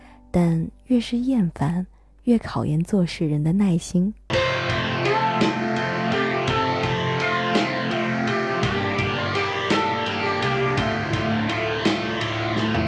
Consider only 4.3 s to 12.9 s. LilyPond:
<<
  \new Staff \with { instrumentName = "Sitar" } { \time 6/8 \key f \major \tempo 4. = 56 c''4 a'4. g'8 | a'4 f'4. g'8 | g'8. f'16 g'8 a'8. g'16 g'8 | f'2 r4 | }
  \new Staff \with { instrumentName = "Overdriven electric guitar" } { \time 6/8 \key f \major <f, c f a c' f'>8 <f a c' f'>8 <f a c' f'>8 <f a c' f'>8 <f a c' f'>8 <f a c' f'>8 | <f, c f a c' f'>8 <f a c' f'>8 <f a c' f'>8 <f a c' f'>8 <f a c' f'>8 <f a c' f'>8 | <g, d g bes d' g'>8 <g bes d' g'>8 <g bes d' g'>8 <g bes d' g'>8 <g bes d' g'>8 <g bes d' g'>8 | <d, a, d a f'>8 <d a f'>8 <a, d a f'>8 <d a f'>8 <a, d a f'>8 <d a f'>8 | }
  \new Staff \with { instrumentName = "Picked electric bass" } { \clef bass \time 6/8 \key f \major f,,8 f,,8 f,,4 f,,8 f,,8 | f,,8 f,,8 f,,4 f,,8 f,,8 | g,,8 g,,8 g,,4 g,,8 c,8 | d,,8 d,,8 d,,4 d,,8 d,,8 | }
  \new DrumStaff \with { instrumentName = "Drums" } \drummode { \time 6/8 <cymc bd>8 <bd cymr>8 cymr8 <cymr sn>8 cymr8 cymr8 | <bd cymr>8 <bd cymr>8 cymr8 <cymr sn>8 cymr8 cymr8 | <bd cymr>8 <bd cymr>8 cymr8 <cymr sn>8 cymr8 cymr8 | <bd cymr>8 <bd cymr>8 cymr8 <cymr sn>8 cymr8 sn16 tomfh16 | }
>>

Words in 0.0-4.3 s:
但越是厌烦，越考验做事人的耐心